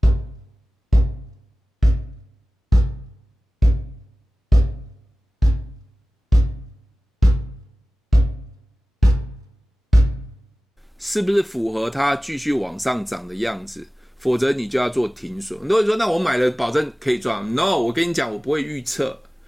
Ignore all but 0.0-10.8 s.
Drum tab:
BD |o--o--o--o--|o--o--o--o--|o--o--o--o--|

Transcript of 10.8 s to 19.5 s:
是不是符合它继续往上涨的样子，否则你就要做停损。很多人说，那我买了保证可以赚？No，我跟你讲，我不会预测，